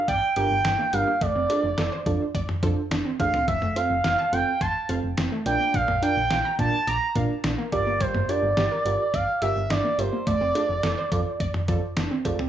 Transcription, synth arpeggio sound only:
0.08 D5
0.36 G4
0.65 D4
0.79 A#3
0.93 G3
1.07 A#3
1.21 A3
1.35 C4
1.50 D4
1.78 A4
1.92 C5
2.35 D5
2.63 A4
2.91 D4
3.05 C4
3.19 A3
3.34 C4
3.48 F3
3.62 A3
3.76 C4
4.04 F5
4.19 A5
4.61 C6
4.89 F5
5.18 C4
5.32 A3
5.46 F3
5.60 A#3
5.74 F3
5.88 A#3
6.02 D4
6.31 F5
6.45 A#5
6.87 D6
7.16 F5
7.44 D4
7.58 A#3
7.72 G3
7.87 A#3
8.01 G3
8.15 A#3
8.29 D4
8.57 G4
8.71 A#4
9.14 D5
9.42 G4
9.70 D4
9.84 A#3
9.99 G3
10.13 A#3
10.27 A3
10.41 C4
10.55 D4
10.84 A4
10.98 C5
11.40 D5
11.69 A4
11.97 D4
12.11 C4
12.25 A3
12.39 C4

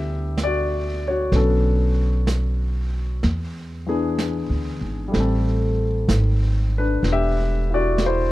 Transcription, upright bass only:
Already playing: D2
1.32 B1
3.24 E2
4.49 D2
4.81 G#1
5.14 A1
6.08 G#1
7.03 E1

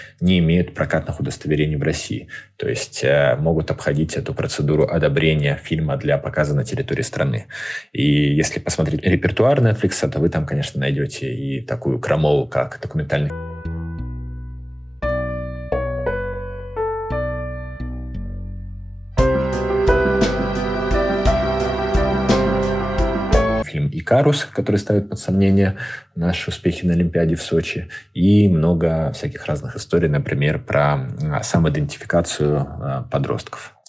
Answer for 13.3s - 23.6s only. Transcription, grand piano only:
Already playing: B4
15.02 D5
15.72 C#5
16.06 B4
16.76 A4
17.12 D5
19.19 C5
19.89 B4
20.94 D5
21.27 E5
21.97 D5
22.32 C5
23.34 C#5

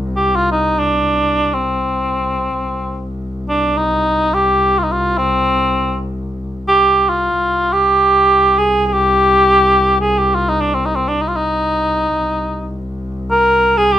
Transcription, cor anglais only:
0.16 G4
0.36 F4
0.51 D#4
0.79 D4
1.53 C4
3.49 D4
3.78 D#4
4.34 G4
4.79 F4
4.83 D#4
4.92 F4
5.18 C4
6.68 G4
7.09 F4
7.73 G4
8.58 G#4
8.86 G#4
8.93 G4
10.00 G#4
10.19 G4
10.34 F4
10.48 D#4
10.61 D4
10.74 C4
10.85 D#4
10.95 C4
11.08 D4
11.22 D#4
11.28 F4
11.35 D#4
13.30 A#4
13.77 G#4
13.92 G4

